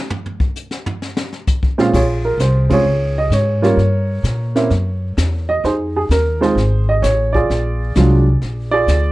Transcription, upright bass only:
1.94 2.37 A#1 medium
2.38 2.83 C2 medium
2.85 3.29 C#2 medium
3.30 3.76 G#2 medium
3.77 4.22 G2 medium
4.23 4.69 A#2 medium
4.70 5.15 F#2 medium
5.17 5.62 E2 medium
5.64 6.08 F2 medium
6.09 6.54 D#2 medium
6.55 7.01 G#1 medium
7.02 7.47 A1 medium
7.50 7.94 A#1 medium
7.96 8.40 C2 medium
8.42 8.86 A#1 medium
8.87 9.12 D2 medium

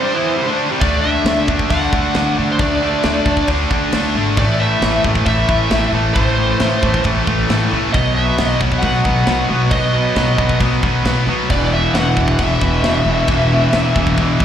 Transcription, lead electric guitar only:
0.00 0.56 C5 medium
0.81 1.02 D5 medium
1.01 1.44 E5 loud
1.70 2.33 F#5 loud
2.52 2.59 C5 medium
2.60 3.45 D5 loud
4.38 4.61 D5 loud
4.60 5.01 E5 loud
5.26 5.89 E5 loud
6.14 7.00 C5 loud
7.93 8.16 D#5 medium
8.14 8.56 E5 loud
8.79 9.44 F#5 loud
9.71 10.57 D#5 loud
11.51 11.71 D5 medium
11.73 11.94 E5 medium
11.95 12.41 F#5 loud
12.43 14.45 E5 medium

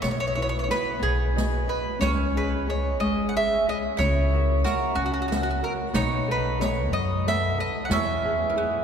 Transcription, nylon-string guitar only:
0.02 0.68 B3 medium
0.37 0.67 E4 soft
0.37 0.67 F#4 soft
0.37 0.68 B4 medium
0.68 0.94 E4 soft
0.68 0.94 F#4 soft
0.68 0.95 B4 soft
0.99 1.66 B3 medium
1.35 1.66 F#4 soft
1.35 1.66 B4 soft
1.35 1.67 D#5 soft
1.67 1.93 F#4 soft
1.67 1.94 B4 soft
1.67 1.94 D#5 soft
1.99 2.66 C#4 medium
2.36 2.66 G#4 soft
2.36 2.67 C#5 soft
2.36 2.68 D#5 soft
2.67 3.22 G#4 soft
2.67 3.22 C#5 soft
2.67 3.22 D#5 soft
3.00 3.65 G#3 medium
3.37 3.67 G#4 medium
3.37 3.67 C#5 soft
3.68 3.93 G#4 soft
3.68 3.93 C#5 soft
3.68 3.93 D#5 soft
3.99 4.64 C#4 medium
4.33 4.64 F#4 soft
4.33 4.64 A#4 soft
4.33 4.65 E5 medium
4.65 5.18 F#4 soft
4.65 5.19 A#4 soft
4.65 5.19 E5 soft
4.95 5.60 C#4 medium
5.31 5.61 F#4 medium
5.31 5.61 A#4 soft
5.31 5.62 E5 medium
5.62 5.87 F#4 soft
5.62 5.88 A#4 soft
5.62 5.88 E5 soft
5.93 6.58 B3 medium
6.28 6.58 A4 soft
6.28 6.59 B4 soft
6.28 6.59 D#5 soft
6.59 7.13 A4 soft
6.59 7.13 B4 soft
6.59 7.14 D#5 soft
6.92 7.57 F#3 medium
7.27 7.57 A4 medium
7.27 7.57 B4 medium
7.27 7.58 F#5 medium
7.58 7.84 A4 soft
7.58 7.83 B4 soft
7.58 7.84 D#5 soft
7.89 8.54 E3 medium
8.24 8.75 B3 soft
8.24 8.55 E4 soft
8.24 8.55 G#4 soft
8.56 8.84 E4 soft
8.56 8.84 G#4 soft

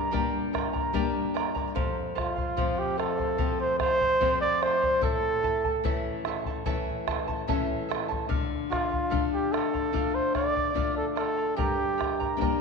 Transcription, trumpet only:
2.18 2.81 F4 medium
2.79 2.99 G4 medium
2.99 3.56 A4 medium
3.61 3.79 C5 medium
3.79 4.37 C5 medium
4.41 4.64 D5 medium
4.62 5.03 C5 medium
5.04 5.81 A4 medium
8.71 9.28 F4 medium
9.33 9.54 G4 medium
9.52 10.17 A4 medium
10.15 10.35 C5 medium
10.35 10.92 D5 medium
10.97 11.06 A4 medium
11.17 11.55 A4 medium
11.57 12.35 G4 medium

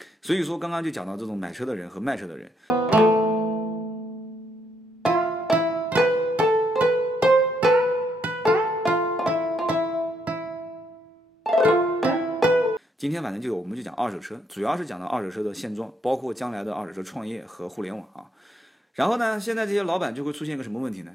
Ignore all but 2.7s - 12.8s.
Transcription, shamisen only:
2.70 2.94 B3 medium
2.89 2.95 C3 soft
2.89 3.03 E3 soft
2.96 3.07 F3 soft
2.96 5.94 A3 medium
5.05 5.48 F4 medium
5.50 5.92 E4 medium
5.97 6.36 B4 medium
6.40 6.71 A4 medium
6.76 6.81 C5 soft
6.82 7.20 B4 medium
7.22 7.61 C5 medium
7.64 8.42 B4 medium
8.45 8.83 A4 medium
8.85 9.16 F4 medium
9.19 9.26 F4 soft
9.26 9.57 E4 medium
9.59 9.66 F4 soft
9.69 10.43 E4 medium
11.46 11.57 F5 soft
11.46 11.53 A5 soft
11.53 11.64 E5 soft
11.58 11.68 B4 soft
11.58 11.63 C5 soft
11.63 11.74 A4 soft
11.68 12.02 F4 medium
12.03 12.38 E4 medium
12.42 12.65 B4 medium
12.65 12.77 A4 medium

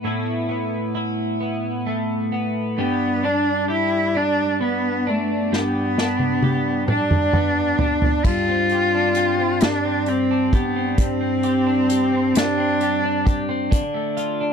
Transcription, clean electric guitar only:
0.00 1.85 A3 soft
0.00 0.48 B3 soft
0.04 2.78 A2 medium
0.04 0.94 E4 soft
0.49 1.40 B3 soft
0.95 2.78 E4 medium
1.40 2.32 B3 soft
1.87 2.87 A3 soft
2.32 3.23 B3 soft
2.78 5.51 G2 medium
2.78 3.68 G4 medium
3.23 4.15 D4 soft
3.68 5.53 G4 medium
4.15 5.07 D4 soft
4.61 7.34 B3 soft
5.07 5.98 D4 soft
5.52 8.25 G2 medium
5.52 6.43 G4 soft
5.99 6.89 D4 soft
6.44 8.72 G4 soft
6.90 7.80 D4 soft
7.35 8.35 B3 soft
7.80 8.52 D4 soft
8.26 9.61 G2 medium
8.49 9.38 C4 soft
8.72 9.15 G4 soft
8.95 10.31 D4 soft
9.17 10.07 G4 soft
9.39 9.84 C4 soft
9.62 10.97 G2 medium
9.85 10.75 C4 soft
10.08 10.52 G4 soft
10.31 11.66 D4 soft
10.53 11.43 G4 soft
10.76 11.20 C4 soft
10.98 12.33 G2 medium
11.21 12.11 C4 soft
11.44 11.88 G4 medium
11.67 13.03 D4 soft
11.89 12.79 G4 medium
12.12 12.57 C4 soft
12.34 13.81 G2 medium
12.58 13.48 C4 medium
12.81 13.24 G4 medium
13.03 14.40 D4 soft
13.25 13.81 G4 medium
13.49 13.81 C4 soft
13.71 14.52 D3 medium
13.94 14.52 A3 soft
14.17 14.52 F4 medium
14.41 14.52 D4 medium

